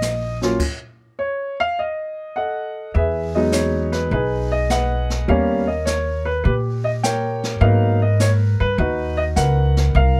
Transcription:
Already playing: upright bass A#1, upright piano D#5
0.02 snare, hi-hat pedal
0.41 upright piano F#3 A#3 C#4 F4, snare
0.60 kick, crash
1.19 upright piano C#5
1.60 upright piano F5
1.79 upright piano D#5
2.36 upright piano A4 D#5 F#5
2.94 upright bass E2, upright piano G#4 B4 E5, brush sweep
3.35 upright piano F#3 G#3 B3 D#4 D#5
3.52 upright piano C#5, snare, hi-hat pedal
3.92 upright piano B4, snare
4.11 upright bass B1, upright piano D#4 G#4 B4, brush sweep
4.52 upright piano D#5
4.70 upright piano B4 D#5 F#5, snare, hi-hat pedal
5.10 snare
5.28 upright bass D#2, upright piano G3 A#3 B3 C#4 A#4 C#5 F5, brush sweep
5.67 upright piano D#5
5.85 upright piano C#5, snare, hi-hat pedal
6.25 upright piano B4
6.44 upright bass A#2, upright piano G4 B4, brush sweep
6.84 upright piano D#5
7.03 upright piano A#4 C#5 G5, snare, hi-hat pedal
7.44 snare
7.61 upright bass G#2, upright piano F#3 A#3 B3 D#4 A#4 B4 F5, brush sweep
8.02 upright piano D#5
8.20 upright piano C#5, snare, hi-hat pedal
8.60 upright bass G2, upright piano B4
8.78 upright bass D#2, upright piano D#4 F#4 B4, brush sweep
9.17 upright piano D#5
9.36 upright bass C#2, upright piano A#4 B4 F#5, snare, hi-hat pedal
9.77 snare
9.95 upright bass C2, upright piano A#4 F5, brush sweep

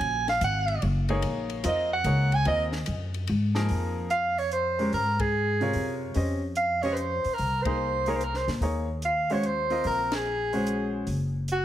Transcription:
Already playing: soprano saxophone G#5
0.00 upright bass A#1, ride
0.28 soprano saxophone F5, snare, ride
0.41 upright bass G#1, soprano saxophone F#5, hi-hat pedal, ride
0.68 ride
0.82 upright bass F#1, ride
1.09 grand piano A#3 D#4 G#4 C#5, ride
1.22 upright bass A#1, ride
1.50 ride
1.64 upright bass F2, grand piano C4 F4 A#4 D#5, hi-hat pedal, ride
1.68 soprano saxophone D#5
1.93 soprano saxophone F#5
2.04 upright bass C#2, grand piano A#3 D#4 G#4 C#5, hi-hat pedal, ride
2.32 soprano saxophone G#5, ride
2.45 upright bass D#2, grand piano C4 F4 A#4 D#5, soprano saxophone D#5, ride
2.72 snare
2.86 upright bass F#2, hi-hat pedal, ride
3.14 ride
3.27 upright bass G#2, ride
3.55 grand piano F3 A#3 D#4 G#4 A#4, snare
3.69 upright bass F2, open hi-hat
4.10 soprano saxophone F5, closed hi-hat
4.38 soprano saxophone C#5, open hi-hat
4.51 soprano saxophone C5, closed hi-hat
4.79 grand piano G#3 C#4 G4 A#4, open hi-hat
4.92 upright bass G#2, soprano saxophone A#4, open hi-hat
5.19 soprano saxophone G#4, kick, ride
5.61 grand piano C3 F4 A#4 C#5, open hi-hat
5.73 upright bass F#2, open hi-hat
6.14 upright bass F2, grand piano C#4 G4 C5 D#5, open hi-hat
6.55 soprano saxophone F5, closed hi-hat
6.82 grand piano C#4 G4 C5 D#5, soprano saxophone C#5, open hi-hat
6.91 soprano saxophone B4 C5
6.97 closed hi-hat
7.24 muted upright bass stroke, open hi-hat
7.34 soprano saxophone A#4
7.38 upright bass C2, open hi-hat
7.62 grand piano A#3 D#4, soprano saxophone C5, kick, ride
7.67 grand piano G#4 C5
8.06 grand piano A#3 D#4 G#4 A#4, soprano saxophone C#5, open hi-hat
8.16 soprano saxophone C5
8.21 soprano saxophone A#4, closed hi-hat
8.34 soprano saxophone C5, snare
8.47 upright bass A#2, snare, open hi-hat
8.60 upright bass D#2, grand piano A#3 D#4 G#4 C#5, open hi-hat
9.02 soprano saxophone F5, closed hi-hat
9.30 grand piano G#3 C#4 F#4 C5, soprano saxophone C#5, open hi-hat
9.43 soprano saxophone C5, closed hi-hat
9.70 grand piano C4 F4 A#4 D#5, open hi-hat
9.84 upright bass A#1, soprano saxophone A#4, open hi-hat
10.12 soprano saxophone G#4, snare, ride
10.53 grand piano G#3 C#4 F#4 C5, open hi-hat
10.67 closed hi-hat
11.07 upright bass F#1, open hi-hat
11.48 closed hi-hat
11.52 soprano saxophone F#4

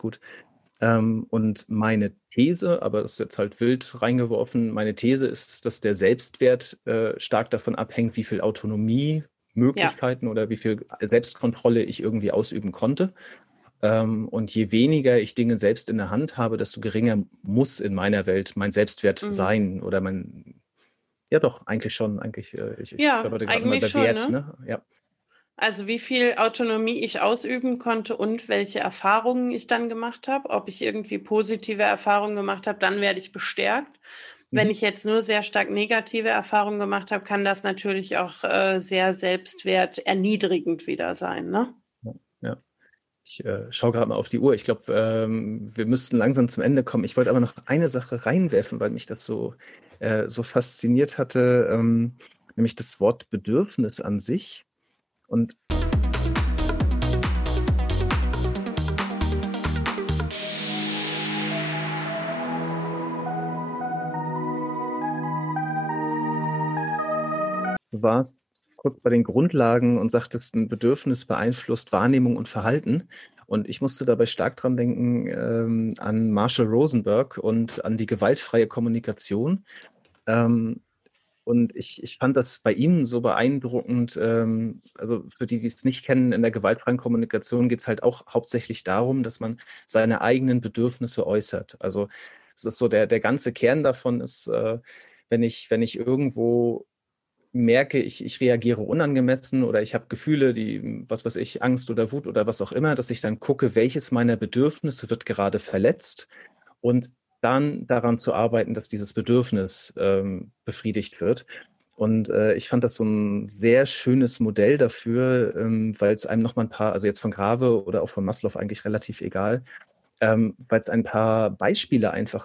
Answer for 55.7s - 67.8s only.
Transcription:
Already playing: analog synth pad G#3 B3 D#4 E4
55.71 analog synth bass E1, synth arpeggio sound D#4, open hi-hat, shaker
55.82 synth arpeggio sound E4, closed hi-hat, shaker
55.93 synth arpeggio sound G#3, kick, closed hi-hat, shaker
56.03 synth arpeggio sound B3, closed hi-hat, shaker
56.14 analog synth bass B1, synth arpeggio sound D#4, cross-stick, clap, open hi-hat, shaker
56.25 synth arpeggio sound E4, closed hi-hat, shaker
56.36 synth arpeggio sound G#3, kick, clap, closed hi-hat, shaker
56.47 synth arpeggio sound B3, closed hi-hat
56.58 analog synth bass E1, synth arpeggio sound D#4, open hi-hat, shaker
56.69 synth arpeggio sound E4, cross-stick, closed hi-hat, shaker
56.80 synth arpeggio sound F#3, analog synth pad F#3 F#4, kick, closed hi-hat, shaker
56.91 synth arpeggio sound B3, closed hi-hat, shaker
57.02 analog synth bass B1, synth arpeggio sound D#4, open hi-hat, shaker
57.13 synth arpeggio sound F#4, closed hi-hat, shaker
57.24 synth arpeggio sound F#3, kick, clap, closed hi-hat, shaker
57.35 synth arpeggio sound B3, closed hi-hat
57.46 analog synth bass B1, synth arpeggio sound D#4, open hi-hat, shaker
57.57 synth arpeggio sound F#4, closed hi-hat, shaker
57.68 synth arpeggio sound F#3, kick, closed hi-hat, shaker
57.79 synth arpeggio sound B3, closed hi-hat, shaker
57.90 analog synth bass F#1, synth arpeggio sound D#4, open hi-hat, shaker
58.01 synth arpeggio sound F#4, closed hi-hat, shaker
58.11 kick, clap, closed hi-hat, shaker
58.22 synth arpeggio sound B3, closed hi-hat
58.33 analog synth bass B1, synth arpeggio sound D#4, cross-stick, open hi-hat, shaker
58.44 synth arpeggio sound F#4, closed hi-hat, shaker
58.55 analog synth pad G3 A#3 G4, synth arpeggio sound G3, closed hi-hat, shaker
58.66 synth arpeggio sound A#3, closed hi-hat, shaker
58.77 analog synth bass D#2, synth arpeggio sound D#4, open hi-hat, shaker
58.88 synth arpeggio sound G4, cross-stick, closed hi-hat, shaker
58.99 synth arpeggio sound G3, clap, closed hi-hat, shaker
59.10 synth arpeggio sound A#3, closed hi-hat
59.21 analog synth bass D#2, synth arpeggio sound D#4, open hi-hat, shaker
59.32 synth arpeggio sound G4, closed hi-hat, shaker
59.43 synth arpeggio sound G3, closed hi-hat, shaker
59.54 synth arpeggio sound A#3, open hi-hat, shaker
59.65 analog synth bass D#2, synth arpeggio sound G3, cross-stick, clap, open hi-hat, shaker
59.76 synth arpeggio sound A#4, closed hi-hat, shaker
59.87 synth arpeggio sound A#3, clap, closed hi-hat, shaker
59.98 synth arpeggio sound G4, closed hi-hat
60.09 analog synth bass D#2, synth arpeggio sound G4, open hi-hat, shaker
60.20 synth arpeggio sound A#3, cross-stick, closed hi-hat, shaker
60.31 analog synth pad D#3 G#3 F#4 B4, supersaw synth D#5, crash, downlifter
60.64 supersaw synth F#5
60.85 supersaw synth G#5
61.18 supersaw synth G#5
61.51 supersaw synth E5
61.73 supersaw synth G#5
62.06 analog synth pad E3 B3 G#4 D#5, supersaw synth E5
62.39 supersaw synth G#5
62.61 supersaw synth B5
62.93 supersaw synth B5
63.26 supersaw synth F#5
63.48 supersaw synth B5
63.81 analog synth pad D#3 B3 F#4, supersaw synth F#5
64.14 supersaw synth A#5
64.36 supersaw synth B5
64.69 supersaw synth B5
65.01 supersaw synth G#5
65.23 supersaw synth B5
65.56 analog synth pad D#3 A#3 G4, supersaw synth G5
65.89 supersaw synth A#5
66.11 supersaw synth A#5
66.44 supersaw synth A#5
66.77 supersaw synth G#5
66.98 supersaw synth D#5
67.31 analog synth pad F#3 B3 G#4, supersaw synth D#5
67.64 supersaw synth F#5

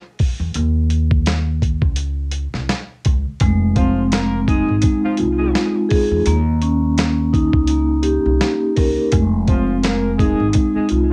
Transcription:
0.19 kick, open hi-hat
0.40 upright bass E2
0.54 upright bass D#2, closed hi-hat
0.90 closed hi-hat
1.11 kick
1.26 snare, closed hi-hat
1.62 kick, closed hi-hat
1.82 upright bass C#2, kick
1.96 closed hi-hat
2.31 closed hi-hat
2.54 upright bass C2, snare
2.69 snare, closed hi-hat
3.05 upright bass C#2, kick, closed hi-hat
3.40 upright bass F1, vibraphone G#3, kick, closed hi-hat
3.76 horn section F3 F4, vibraphone C4, kick, closed hi-hat
4.12 vibraphone G#3, horn section A#3 A#4, snare, closed hi-hat
4.47 horn section G#3 G#4, vibraphone D#4, kick, closed hi-hat
4.69 upright bass G#1
4.82 vibraphone G#3, kick, closed hi-hat
5.04 horn section F3 F4, muted upright bass stroke
5.17 upright bass C2, vibraphone F4, closed hi-hat
5.39 horn section G#3 G#4
5.54 vibraphone G#3, snare, closed hi-hat
5.89 vibraphone G#4, kick, open hi-hat
6.11 upright bass E2
6.26 upright bass D#2, vibraphone A#3, closed hi-hat
6.62 vibraphone C#4, closed hi-hat
6.98 vibraphone A#3, snare, closed hi-hat
7.33 vibraphone D#4, kick, closed hi-hat
7.53 upright bass C#2, kick
7.67 vibraphone A#3, closed hi-hat
8.03 vibraphone G4, closed hi-hat
8.26 upright bass C2
8.41 vibraphone A#3, snare, closed hi-hat
8.76 upright bass C#2, vibraphone A#4, kick, open hi-hat
9.12 upright bass F1, vibraphone G#3, kick, closed hi-hat
9.47 horn section F3 F4, vibraphone C4, kick, closed hi-hat
9.83 vibraphone G#3, horn section A#3 A#4, snare, closed hi-hat
10.18 horn section G#3 G#4, vibraphone D#4, kick, closed hi-hat
10.40 upright bass G#1
10.53 vibraphone G#3, kick, closed hi-hat
10.76 horn section G#3 G#4, muted upright bass stroke
10.89 upright bass C2, vibraphone F4, closed hi-hat

